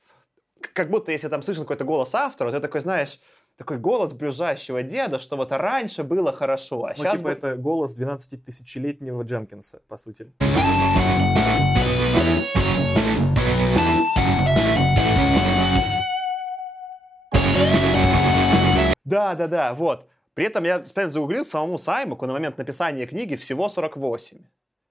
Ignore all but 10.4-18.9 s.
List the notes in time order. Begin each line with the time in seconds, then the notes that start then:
Already playing: C#2 C#3 G#3 C#4
10.47 snare
10.56 F#1 F#2 C#3 F#3 A5, snare, open hi-hat
10.76 open hi-hat
10.96 F#1 F#2 C#3 F#3 F#5, kick, open hi-hat
11.16 F#1 F#2 C#3, open hi-hat
11.20 F#5
11.35 A1 A2 E3 A3, snare, open hi-hat
11.55 F#1 F#2 C#3, open hi-hat
11.76 B1 B2 F#3 B3, kick, open hi-hat
11.82 B4
11.96 open hi-hat
12.07 snare
12.16 E2 E3 B3 E4 C#5, snare, open hi-hat
12.35 muted overdriven electric guitar stroke, muted picked electric bass stroke, muted distorted electric guitar stroke, open hi-hat
12.56 F#1 F#2 C#3 F#3, kick, open hi-hat
12.60 C#5
12.76 F#1 F#2 C#3, open hi-hat
12.95 A1 A2 E3 A3, snare, open hi-hat
13.16 F#1 F#2 C#3, open hi-hat
13.36 B1 B2 F#3 B3, kick, open hi-hat
13.56 open hi-hat
13.67 snare
13.75 E2 E3 B3 E4 A5, snare, open hi-hat
13.96 muted distorted electric guitar stroke, muted picked electric bass stroke, muted overdriven electric guitar stroke, open hi-hat
14.16 F#1 F#2 C#3 F#3 F#5, kick, open hi-hat
14.37 F#1 F#2 C#3, open hi-hat
14.47 E5
14.55 A1 A2 E3 A3, snare, open hi-hat
14.76 F#1 F#2 C#3 F#5, open hi-hat
14.96 A1 A2 E3 A3 F#5, kick, open hi-hat
15.16 C#2 C#3 G#3 C#4, kick, open hi-hat
15.36 F#1 F#2 C#3 F#3, snare, open hi-hat
15.57 open hi-hat
15.75 kick, crash
17.32 F#1 F#2 F#3 G#3 C#4 C#5, kick, crash
17.36 C#3 F#3
17.55 F#1 F#2 C#3 F#3 E5
17.74 F#1 F#2 C#3 F#3, snare, crash
17.94 F#1 F#2 C#3 F#3 F#5
18.04 kick
18.14 F#1 F#2 C#3 F#3, kick, crash
18.33 F#1 F#2 C#3 F#3
18.53 F#1 F#2 C#3 F#3, snare, crash
18.73 C#2 F#2 C#3 F#3
18.78 E5